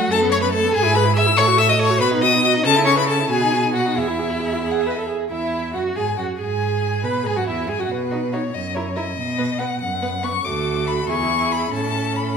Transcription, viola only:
0.00 0.10 A3 medium
0.11 0.23 A3 medium
0.21 0.33 B3 medium
0.32 0.44 A3 medium
0.42 0.52 B3 medium
0.52 0.65 A3 medium
0.63 0.73 B3 medium
0.73 0.86 G#4 medium
0.84 0.96 E4 medium
0.95 1.07 G#4 medium
1.06 1.16 E4 medium
1.16 1.28 G#4 medium
1.26 1.36 E4 medium
1.37 1.49 A4 medium
1.47 1.59 F#4 medium
1.57 1.70 A4 medium
1.68 1.78 F#4 medium
1.79 1.92 A4 medium
1.90 2.00 F#4 medium
2.01 2.13 F#4 medium
2.11 2.23 D#4 medium
2.22 2.34 F#4 medium
2.33 2.43 D#4 medium
2.44 2.56 F#4 medium
2.54 2.64 D#4 medium
2.65 2.78 C#4 medium
2.76 2.88 E4 medium
2.87 2.99 C#4 medium
2.98 3.08 E4 medium
3.09 3.21 C#4 medium
3.20 3.30 E4 medium
3.30 3.43 F#4 medium
3.41 3.54 D#4 soft
3.52 3.64 F#4 soft
3.63 3.74 D#4 soft
3.75 3.87 F#4 soft
3.86 3.96 D#4 soft
3.97 4.09 G#4 medium
4.08 4.21 E4 soft
4.19 4.31 G#4 soft
4.30 4.41 E4 soft
4.42 4.55 G#4 soft
4.53 4.64 E4 soft
4.65 4.88 G#4 medium
4.87 4.98 B4 medium
4.98 5.08 A4 medium
5.09 5.31 G#4 soft
5.31 5.72 E4 soft
5.75 5.96 F#4 soft
5.97 6.05 G#4 soft
6.18 6.39 F#4 soft
6.40 7.03 G#4 medium
7.05 7.25 B4 soft
7.26 7.38 G#4 medium
7.37 7.49 F#4 soft
7.47 7.70 E4 medium
7.68 7.81 G#4 medium
7.80 7.90 F#4 soft
8.12 8.19 D#4 soft
8.33 8.40 D#4 soft
8.76 8.82 E4 soft
8.96 9.03 E4 soft
9.38 9.45 B3 soft
9.60 9.66 B3 soft
10.02 10.09 B3 soft
10.23 10.30 B3 soft
10.45 11.10 F#4 soft
11.09 11.73 E4 soft
11.74 12.36 C#4 medium

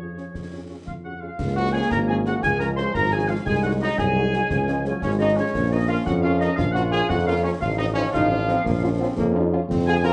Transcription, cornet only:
0.16 0.23 C#5 soft
0.51 0.58 C#5 soft
0.68 0.75 C#5 soft
0.86 0.94 F4 medium
1.03 1.11 F#4 medium
1.20 1.53 F4 medium
1.56 1.72 F#4 loud
1.72 1.89 G#4 loud
1.92 1.99 A#4 loud
2.09 2.16 G#4 loud
2.26 2.44 F#4 loud
2.42 2.59 G#4 loud
2.59 2.67 A#4 loud
2.77 2.93 C5 loud
2.95 3.14 A#4 loud
3.13 3.29 G#4 loud
3.30 3.37 F4 loud
3.48 3.55 G#4 loud
3.65 3.73 F#4 loud
3.83 3.98 D#4 loud
3.99 4.98 G#4 loud
5.02 5.10 C#4 loud
5.20 5.37 D#4 loud
5.36 5.70 C#4 loud
5.71 5.79 D#4 loud
5.88 6.05 F4 loud
6.06 6.14 F#4 loud
6.23 6.39 F4 loud
6.40 6.56 D#4 loud
6.57 6.65 F4 loud
6.74 6.82 F#4 loud
6.91 7.08 G#4 loud
7.09 7.17 F#4 loud
7.27 7.43 F4 loud
7.44 7.52 C#4 loud
7.61 7.69 F4 loud
7.78 7.86 D#4 loud
7.94 8.11 C#4 loud
8.12 9.13 F4 loud
9.88 9.95 G#4 loud
10.04 10.12 A#4 loud

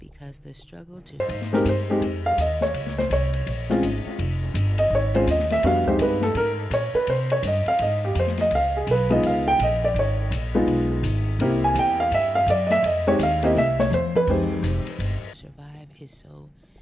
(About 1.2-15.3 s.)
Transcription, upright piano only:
1.20 1.51 C5 medium
1.53 1.65 G#3 medium
1.53 1.65 C4 medium
1.53 1.65 D#4 medium
1.53 1.65 G4 medium
1.53 1.66 A#4 medium
1.69 2.01 C5 medium
1.90 2.01 G#3 medium
1.90 2.01 C4 medium
1.90 2.02 D#4 medium
1.90 2.02 G4 medium
2.26 2.38 F5 medium
2.41 2.62 D#5 medium
2.62 2.95 C#5 medium
2.98 3.11 C5 medium
3.13 3.45 C#5 medium
3.70 3.82 G#3 medium
3.70 3.82 C4 medium
3.70 3.82 C#4 medium
3.70 3.82 F4 medium
4.79 4.91 D#5 medium
4.95 5.15 C#5 medium
5.14 5.26 G#3 medium
5.14 5.26 C4 medium
5.14 5.26 C#4 medium
5.14 5.26 F4 medium
5.14 5.28 C5 medium
5.31 5.51 D#5 medium
5.52 5.64 E5 medium
5.64 5.84 G3 medium
5.64 5.84 B3 medium
5.64 5.84 D4 medium
5.64 5.84 F#4 medium
5.64 5.87 F5 medium
5.87 6.18 G#3 medium
5.87 6.18 C4 medium
5.87 6.18 D#4 medium
5.87 6.18 G4 medium
5.87 6.00 C5 medium
6.02 6.23 B4 medium
6.23 6.35 A4 medium
6.37 6.50 A#4 medium
6.74 6.95 C#5 medium
6.95 7.07 B4 medium
7.10 7.31 C5 medium
7.32 7.44 C#5 medium
7.47 7.67 D#5 medium
7.68 7.80 F5 loud
7.82 8.03 D#5 medium
8.05 8.16 G4 medium
8.19 8.40 C5 medium
8.41 8.52 D#5 medium
8.55 8.75 F5 medium
8.77 8.88 G#4 medium
8.91 9.11 B4 medium
9.10 9.57 G#3 medium
9.10 9.57 B3 medium
9.10 9.57 D#4 medium
9.10 9.57 F4 medium
9.10 9.24 D#5 medium
9.27 9.47 F5 medium
9.48 9.60 G5 loud
9.63 9.84 D#5 medium
9.84 9.96 D5 medium
9.99 10.31 C#5 medium
10.55 11.01 G#3 medium
10.55 11.01 B3 medium
10.55 11.01 D#4 medium
10.55 11.01 F4 medium
11.41 12.40 A#3 medium
11.41 12.40 C4 medium
11.41 12.40 E4 medium
11.41 12.41 G4 medium
11.64 11.76 G#5 medium
11.79 11.99 G5 medium
12.00 12.12 F5 medium
12.14 12.35 E5 medium
12.35 12.48 F5 loud
12.50 12.71 D5 medium
12.67 12.69 D#5 medium
12.72 12.84 E5 loud
12.86 13.07 D#5 medium
13.07 13.19 G#3 medium
13.07 13.19 C4 medium
13.07 13.19 D#4 medium
13.07 13.19 G4 medium
13.07 13.20 C#5 medium
13.23 13.43 F5 loud
13.43 13.54 A#3 medium
13.43 13.55 C4 medium
13.43 13.55 E4 medium
13.43 13.55 G4 medium
13.43 13.57 D#5 medium
13.58 13.79 E5 medium
13.80 13.92 C#5 medium
13.94 14.15 C5 medium
14.16 14.28 B4 medium
14.29 14.83 G#3 medium
14.29 14.83 C4 medium
14.29 14.83 D#4 medium
14.29 14.83 G4 medium
14.29 15.33 C5 medium

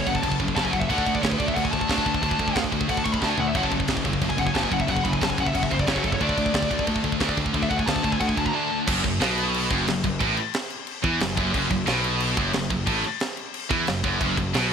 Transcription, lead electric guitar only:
0.07 0.15 F#5 loud
0.15 0.22 A5 loud
0.23 0.33 A5 medium
0.56 0.63 A5 loud
0.64 0.72 G#5 medium
0.71 0.79 F#5 medium
0.80 0.89 E5 loud
0.89 1.13 F#5 loud
1.15 1.22 D5 loud
1.22 1.30 C#5 medium
1.30 1.38 B4 medium
1.39 1.47 D5 loud
1.46 1.54 E5 loud
1.54 1.63 F#5 medium
1.63 1.71 G#5 loud
1.71 1.78 A5 loud
1.80 2.60 A5 loud
2.90 2.98 F#5 medium
2.98 3.04 A5 loud
3.05 3.12 C#6 loud
3.13 3.23 B5 loud
3.23 3.30 A5 medium
3.30 3.39 G#5 medium
3.39 3.47 F#5 medium
3.48 3.56 E5 medium
3.56 3.64 F#5 medium
3.64 3.69 A5 loud
4.29 4.38 G#5 loud
4.39 4.47 F#5 medium
4.46 4.54 G#5 loud
4.54 4.63 A5 loud
4.63 4.72 G#5 medium
4.72 4.81 F#5 loud
4.81 4.89 E5 loud
4.89 5.05 F#5 loud
5.04 5.12 B5 loud
5.12 5.22 G#5 loud
5.22 5.30 A5 loud
5.30 5.38 G#5 medium
5.40 5.47 F#5 loud
5.48 5.55 E5 medium
5.55 5.63 F#5 loud
5.63 5.71 E5 loud
5.71 5.80 C5 loud
5.80 5.87 D5 loud
5.88 5.96 C#5 loud
5.97 6.04 F#4 medium
6.04 6.13 A4 medium
6.14 6.21 C#5 medium
6.22 6.84 D5 loud
7.63 7.69 E5 medium
7.69 7.78 F#5 loud
7.78 7.86 G#5 loud
7.86 8.12 A5 loud
8.12 8.20 G#5 loud
8.20 8.28 F#5 medium
8.28 8.38 G#5 medium
8.38 8.45 A5 loud
8.45 8.54 A#5 loud
8.55 8.78 A5 loud

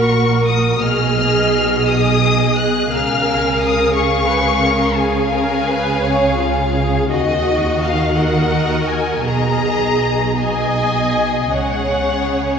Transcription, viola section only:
0.00 0.81 A#4 medium
0.80 2.90 G#4 medium
2.90 3.92 A#4 medium
3.93 4.29 G#4 medium
4.28 4.63 B4 medium
4.65 4.99 A#4 medium
4.98 5.32 G#4 medium
5.32 5.68 A#4 medium
5.68 6.03 B4 medium
6.02 6.38 C#5 medium
6.38 6.74 F4 medium
6.74 7.10 G#4 medium
7.08 8.13 F#4 medium
8.16 9.25 A#4 medium
9.25 10.37 G#4 medium
10.37 11.52 D#5 medium
11.53 12.58 C#5 medium

